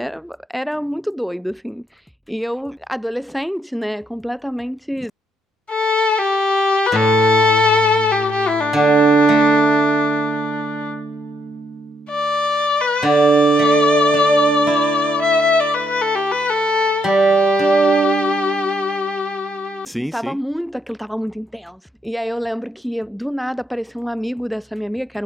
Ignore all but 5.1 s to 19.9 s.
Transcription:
5.70 erhu A4
6.18 erhu G4
6.87 erhu B4
6.92 guzheng A2
6.96 erhu A4
8.12 erhu G4
8.31 erhu G4
8.48 erhu E4
8.61 erhu D4
8.73 guzheng D3, erhu D4
9.29 guzheng A3
12.10 erhu D5
12.81 erhu B4
13.03 guzheng D3, erhu D5
13.59 guzheng A3
14.14 guzheng D4
14.67 guzheng E4
15.22 erhu E5
15.42 erhu E5
15.60 erhu D5
15.75 erhu B4
15.88 erhu B4
16.02 erhu A4
16.15 erhu G4
16.32 erhu B4
16.50 erhu A4
17.04 guzheng G3, erhu G4
17.59 guzheng D4

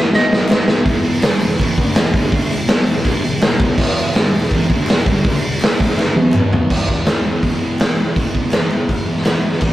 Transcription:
Already playing: distorted electric guitar A2 E3 A3
0.13 distorted electric guitar B2 F#3 B3, electric slide guitar D#5, snare
0.33 distorted electric guitar B2 F#3 B3, snare
0.48 distorted electric guitar B2 F#3 B3, snare, clap
0.68 distorted electric guitar B2 F#3 B3, snare
0.86 distorted electric guitar E2 B2 E3, kick, open hi-hat
1.05 open hi-hat
1.22 distorted electric guitar G2 D3 G3, snare, clap, open hi-hat
1.32 snare
1.40 distorted electric guitar E2 B2, open hi-hat
1.52 snare
1.59 distorted electric guitar E2 B2 E3, kick, clap, open hi-hat
1.78 distorted electric guitar D3 A3 D4, kick, open hi-hat
1.95 distorted electric guitar E2 B2, snare, clap, open hi-hat
2.14 distorted electric guitar G2 D3 G3, kick, open hi-hat
2.32 distorted electric guitar D3 A3 D4, kick, open hi-hat
2.51 distorted electric guitar E2 B2, open hi-hat
2.68 distorted electric guitar B2 F#3 B3, snare, clap, open hi-hat
2.79 snare
2.86 distorted electric guitar E2 B2, open hi-hat
2.97 snare
3.04 distorted electric guitar D3 A3 D4, kick, clap, open hi-hat
3.24 distorted electric guitar E2 B2, open hi-hat
3.40 distorted electric guitar E2 B2, snare, clap, open hi-hat
3.59 distorted electric guitar E2 B2 E3, kick, open hi-hat
3.77 distorted electric guitar E2 B2 E3, kick, crash
3.96 open hi-hat
4.14 distorted electric guitar G2 D3 G3, snare, clap, open hi-hat
4.26 snare
4.33 distorted electric guitar E2 B2, open hi-hat
4.43 snare
4.51 distorted electric guitar E2 B2 E3, kick, clap, open hi-hat
4.70 distorted electric guitar D3 A3 D4, kick, open hi-hat
4.87 distorted electric guitar E2 B2, snare, clap, open hi-hat
5.06 distorted electric guitar G2 D3 G3, kick, open hi-hat
5.25 distorted electric guitar D3 A3 D4, kick, open hi-hat
5.44 distorted electric guitar E2 B2, open hi-hat
5.59 distorted electric guitar B2 F#3, clap, open hi-hat
5.64 distorted electric guitar B3, snare
5.73 snare
5.79 distorted electric guitar A2 E3 A3, kick, open hi-hat
5.91 snare
5.97 distorted electric guitar D3 A3 D4, snare, clap
6.16 distorted electric guitar B2 F#3 B3, high tom
6.33 clap, mid tom
6.53 floor tom
6.70 distorted electric guitar E2 B2, kick, crash
6.74 distorted electric guitar E3
6.88 kick
7.06 distorted electric guitar E2 B2, snare, clap, open hi-hat
7.10 distorted electric guitar E3
7.26 distorted electric guitar B2 E3
7.43 distorted electric guitar E2, kick, open hi-hat
7.47 distorted electric guitar B2 E3
7.61 distorted electric guitar B2 E3
7.79 snare, clap, open hi-hat
7.97 distorted electric guitar B2 E3
8.15 distorted electric guitar E2 B2 E3, kick, open hi-hat
8.35 kick
8.51 distorted electric guitar E2 B2 E3, snare, clap, open hi-hat
8.70 distorted electric guitar E3, clap
8.74 distorted electric guitar B2
8.88 distorted electric guitar E2 B2 E3, kick, open hi-hat
9.07 distorted electric guitar E3
9.11 distorted electric guitar B2
9.17 snare
9.25 snare, clap, open hi-hat
9.45 distorted electric guitar B2 E3
9.53 snare
9.61 distorted electric guitar E2 B2, kick, crash
9.66 distorted electric guitar E3

